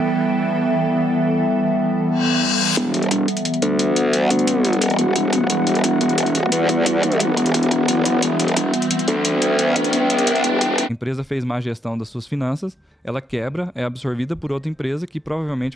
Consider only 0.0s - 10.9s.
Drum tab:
HH |----------------|----------------|x-xxx-xxxxx-x-x-|x-xxx-xxxxx-x-x-|

HH |x-xxx-xxxxx-x-x-|x-xxx-xxxxx-x-x-|x-xxx-xxxxx-x-x-|x-xxx-xxxxx-x-x-|